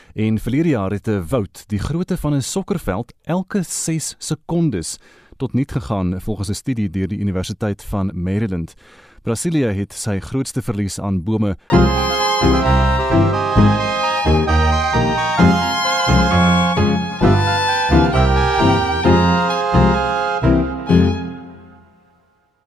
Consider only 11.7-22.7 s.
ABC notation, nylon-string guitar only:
X:1
M:4/4
L:1/8
Q:1/4=131
K:Fm
V:1 name="Nylon-string guitar" clef=bass
[C,F,A,CF] z2 [C,=E,G,C=E] z2 [C,E,G,CE] z | [E,A,CEA] z2 [E,B,EG] z2 [E,B,EG] z | [C,F,A,CF] z2 [D,F,A,DF] z2 [D,F,A,DF] z | [G,=B,F] z2 [C,=E,_B,C=E] z2 [C,E,B,CE] z |
[C,F,A,CF] z2 [C,F,A,CF] z2 [C,=E,B,C=E] z | [F,,C,F,A,CF] z6 z |]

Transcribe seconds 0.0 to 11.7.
en verlede jaar het 'n woud die grootte van 'n sokkerveld elke 6 sekondes tot niet gegaan volgens 'n studie deur die Universiteit van Maryland. Brasilia het sy grootste verlies aan bome